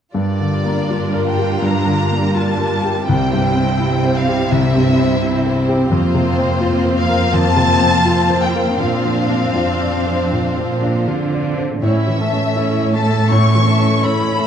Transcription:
0.14 grand piano G2, cello section G2, viola section G3 D4, violin section F4 A#4 D5
0.40 grand piano D3
0.65 grand piano A#3
0.89 grand piano F4
1.14 grand piano A#4
1.27 violin section G5
1.38 grand piano G4
1.62 grand piano G2, violin section A#5
1.87 grand piano D3
2.11 grand piano A#3
2.35 grand piano F4, violin section A5
2.60 grand piano A#4
2.84 grand piano G4
3.07 grand piano C2, cello section C3, viola section C4, violin section E4 C5 G5
3.33 grand piano G2
3.56 grand piano C4
3.80 grand piano E4
4.04 grand piano C5
4.16 violin section F5
4.28 grand piano G4
4.52 grand piano C2, violin section E5
4.75 grand piano G2
4.99 grand piano C4
5.22 grand piano E4
5.46 grand piano C5
5.68 grand piano G4
5.91 grand piano F2, cello section F2, viola section A#3, violin section F4 C5
6.14 grand piano C3
6.38 grand piano C4
6.61 grand piano F4
6.85 grand piano C5
6.98 violin section F5
7.09 grand piano A#4
7.33 grand piano F2, violin section A5
7.56 grand piano C3
7.81 grand piano C4
8.05 grand piano F4
8.30 grand piano C5
8.42 violin section G5
8.55 grand piano A#4
8.80 grand piano A#2, cello section A#2, viola section C4 D4, violin section C5 F5
9.05 grand piano F3
9.30 grand piano D4
9.55 cello section F2, grand piano F4
9.81 grand piano D5
10.06 grand piano C5
10.32 grand piano A#2
10.57 grand piano F3
10.71 cello section A#2
10.82 grand piano D4
11.08 cello section D3, grand piano F4
11.32 grand piano D5
11.58 grand piano C5
11.82 grand piano A2, cello section A2, viola section C#4 E4, violin section C#5 E5
12.07 grand piano E3
12.19 viola section A3 C#4, violin section A4 E5
12.33 grand piano C#4
12.56 viola section C#4 E4, grand piano A4, violin section C#5
12.82 grand piano C#5
12.92 viola section A3 C#4, violin section A4 E5 A5
13.06 grand piano A4
13.29 grand piano A2, viola section C#4 E4, violin section C#5 C#6
13.55 grand piano E3
13.65 viola section A3 C#4, violin section A4 E5
13.79 grand piano C#4
14.01 viola section C#4 E4, grand piano A4, violin section C#5 B5
14.27 grand piano C#5
14.36 viola section A3 C#4, violin section A4 E5

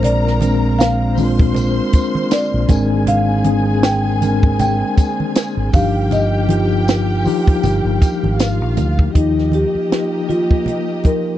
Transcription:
Already playing: fingered electric bass A#1, tonewheel organ D3 G#3 A#3 C4 F4, tine electric piano G#3 C4 D4 A#4, string section A#4 A#5
0.03 marimba D5, closed hi-hat, muted conga, low conga
0.27 snare
0.40 tine electric piano G#3 C4 D4 A#4, closed hi-hat, tambourine, muted conga, high conga
0.79 marimba F5, snare, closed hi-hat, tambourine, muted conga
1.17 tine electric piano G#3 C4 D4 F4, string section C5 C6, open hi-hat, tambourine, muted conga, high conga
1.39 kick
1.55 closed hi-hat, tambourine, low conga
1.93 kick, closed hi-hat, tambourine
2.15 high conga
2.31 marimba D5, snare, closed hi-hat, tambourine
2.54 fingered electric bass A#1
2.68 fingered electric bass G#1, tine electric piano G#3 C4 D4 A#4, tonewheel organ G#3 G#4, string section G#4 G#5, kick, closed hi-hat, tambourine, high conga, low conga
3.07 marimba F5, closed hi-hat, low conga
3.44 tine electric piano G#3 C4 D4 G#4, closed hi-hat, high conga
3.83 marimba G5, snare, closed hi-hat, tambourine
4.21 tine electric piano G#3 C4 D4 A#4, closed hi-hat, tambourine, muted conga, high conga
4.43 kick
4.59 marimba G5, closed hi-hat, tambourine, low conga
4.98 kick, closed hi-hat, tambourine
5.20 high conga
5.35 snare, closed hi-hat, tambourine
5.57 fingered electric bass G#1
5.73 fingered electric bass G1, tonewheel organ F3 G3 F4, tine electric piano F3 D4 D#4 G4, string section G4 G5, marimba F5, kick, open hi-hat, tambourine, muted conga, high conga, low conga
6.11 marimba D#5, closed hi-hat, tambourine, muted conga, low conga
6.49 tine electric piano F3 D#4 F4 G4, closed hi-hat, muted conga, high conga
6.88 snare, closed hi-hat, tambourine, muted conga
7.25 tine electric piano F3 D#4 F4 G4, open hi-hat, tambourine, muted conga, high conga
7.47 kick
7.63 fingered electric bass G1, closed hi-hat, tambourine, muted conga, low conga
7.85 fingered electric bass G1
8.01 kick, closed hi-hat, tambourine, muted conga
8.23 fingered electric bass G#1, high conga
8.39 string section F4 F5, snare, closed hi-hat, tambourine
8.61 fingered electric bass A#1
8.77 fingered electric bass D2, closed hi-hat, tambourine, muted conga, high conga, low conga
8.99 kick
9.14 fingered electric bass D#2, tine electric piano F3 D#4 F4 G4, string section A#3 G4 D#5, marimba D#4, kick, closed hi-hat
9.38 snare
9.52 marimba G4, closed hi-hat, high conga
9.75 muted fingered electric bass stroke
9.90 tine electric piano F3 A#3 D#4 F4, snare, closed hi-hat
10.29 marimba F4, closed hi-hat, high conga
10.51 kick
10.66 closed hi-hat, muted conga, low conga
11.04 tine electric piano F3 A#3 D#4 F4, marimba A#4, kick, closed hi-hat, muted conga

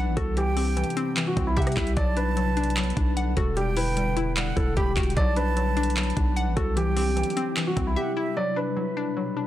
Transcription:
Already playing: ambient pad E3 B3 D4, synth pluck F#3 D4 F#5, grand piano B4
0.07 808-style bass A1
0.17 808-style bass C2, synth pluck F#4, grand piano A4, kick, closed hi-hat
0.37 ambient pad C3 G3 E4, synth pluck E3, grand piano G4, flute G5, closed hi-hat
0.57 synth pluck C4, grand piano G4, open hi-hat
0.77 synth pluck E3, closed hi-hat
0.84 closed hi-hat
0.90 closed hi-hat
0.97 synth pluck C4, closed hi-hat
1.17 synth pluck E3, clap, closed hi-hat
1.27 grand piano F#4
1.36 808-style bass C2, synth pluck C4, kick, closed hi-hat
1.47 grand piano E4
1.57 808-style bass C3, grand piano G4, synth pluck E5, flute F#5, kick, closed hi-hat
1.62 closed hi-hat
1.67 cross-stick, closed hi-hat
1.72 closed hi-hat
1.76 808-style bass C2, synth pluck E4, flute E5, kick, clap, closed hi-hat
1.87 closed hi-hat
1.97 808-style bass B1, ambient pad D3 B3 D4, synth pluck F#3, grand piano D5, flute A5, kick, closed hi-hat
2.17 synth pluck D4, grand piano B4, closed hi-hat
2.37 synth pluck F#3, closed hi-hat
2.57 synth pluck D4, closed hi-hat
2.63 closed hi-hat
2.70 closed hi-hat
2.77 synth pluck F#3, clap, closed hi-hat
2.83 closed hi-hat
2.90 closed hi-hat
2.97 808-style bass B1, synth pluck D4, kick, closed hi-hat
3.17 synth pluck F#5, closed hi-hat
3.37 808-style bass E1, synth pluck F#4, grand piano A4, kick, closed hi-hat
3.57 synth pluck G3, ambient pad G3 E4, grand piano G4, flute G5, closed hi-hat
3.77 synth pluck E4, grand piano B4, open hi-hat
3.97 synth pluck G3, closed hi-hat
4.17 synth pluck E4, closed hi-hat
4.37 synth pluck G3, flute F#5, clap, closed hi-hat
4.56 808-style bass E1, synth pluck E4, grand piano A4, kick, closed hi-hat
4.77 808-style bass E1, grand piano G4, synth pluck G4, flute B5, kick, closed hi-hat
4.96 808-style bass E1, synth pluck F#4, flute G5, kick, clap, closed hi-hat
5.03 closed hi-hat
5.10 closed hi-hat
5.16 808-style bass B1, synth pluck F#3, ambient pad F#3 B3 D4, grand piano D5, flute A5, kick, closed hi-hat
5.36 synth pluck D4, grand piano B4, closed hi-hat
5.57 synth pluck F#3, closed hi-hat
5.77 synth pluck D4, closed hi-hat
5.83 closed hi-hat
5.90 closed hi-hat
5.97 synth pluck F#3, clap, closed hi-hat
6.03 closed hi-hat
6.10 closed hi-hat
6.17 808-style bass B1, synth pluck D4, kick, closed hi-hat
6.36 synth pluck F#5, closed hi-hat
6.47 808-style bass A1
6.57 808-style bass C2, synth pluck F#4, grand piano A4, kick, closed hi-hat
6.77 ambient pad C3 G3 E4, synth pluck E3, grand piano G4, flute G5, closed hi-hat
6.96 synth pluck C4, grand piano G4, open hi-hat
7.17 synth pluck E3, closed hi-hat
7.23 closed hi-hat
7.30 closed hi-hat
7.37 synth pluck C4, closed hi-hat
7.57 synth pluck E3, clap, closed hi-hat
7.67 grand piano F#4
7.77 808-style bass C2, synth pluck C4, kick, closed hi-hat
7.87 grand piano E4
7.96 grand piano G4, synth pluck E5, flute F#5
8.17 synth pluck E4, flute E5
8.37 ambient pad B2 F#3 D4, synth pluck F#3, grand piano D5
8.56 synth pluck D4, grand piano B4
8.77 synth pluck F#3
8.97 synth pluck D4
9.17 synth pluck F#3
9.37 synth pluck D4

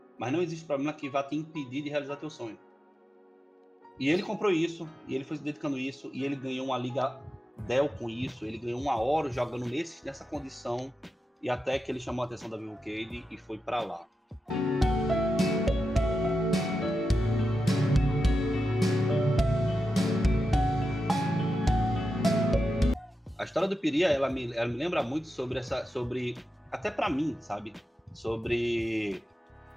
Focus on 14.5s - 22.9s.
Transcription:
Already playing: analog synth pad C#3 E3 B3 F#4 A4, clean electric guitar A3 F#4 B4, felt piano A5
14.54 clean electric guitar C#4
14.81 analog synth pad E3 A3 C#4 F#4 A4, clean electric guitar A3, felt piano F#5, kick, ride
15.09 clean electric guitar E4, felt piano E5
15.39 clean electric guitar F#4, snare, ride, tambourine
15.67 felt piano C#5, clean electric guitar C#5, kick
15.96 clean electric guitar F#4, felt piano E5, kick, ride
16.24 felt piano E5
16.53 clean electric guitar F#4, snare, ride, tambourine
16.82 clean electric guitar E4, felt piano D5
17.10 analog synth pad A2 C#3 D3 B3, clean electric guitar A2, kick, ride
17.39 clean electric guitar A3
17.67 clean electric guitar C#4, snare, ride, tambourine
17.96 clean electric guitar F#4, kick
18.25 clean electric guitar C#4, kick, ride
18.53 clean electric guitar F#4
18.82 clean electric guitar C#4, snare, ride, tambourine
19.09 clean electric guitar A3, felt piano D5
19.38 clean electric guitar A2, analog synth pad E3 A3, felt piano E5, kick, ride
19.68 clean electric guitar F#3
19.96 clean electric guitar C#4, snare, ride, tambourine
20.25 clean electric guitar E4, kick
20.53 clean electric guitar C#4, felt piano F#5, kick, ride
20.82 clean electric guitar E4
21.10 clean electric guitar C#4, felt piano G#5, snare, ride, tambourine
21.39 clean electric guitar F#3
21.66 analog synth pad A2 B3 F#4 G#4, clean electric guitar A2, felt piano F#5, kick, ride
21.96 clean electric guitar F#3
22.24 clean electric guitar B3, felt piano E5, snare, ride, tambourine
22.53 clean electric guitar E4, felt piano C#5, kick
22.82 clean electric guitar B3, kick, ride

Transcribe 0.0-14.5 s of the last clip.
mas não existe problema que vá te impedir de realizar teu sonho. E ele comprou isso, e ele foi se dedicando isso, e ele ganhou uma liga Dell com isso, ele ganhou uma hora jogando nesse, nessa condição, e até que ele chamou a atenção da Vivo Cade e foi para lá.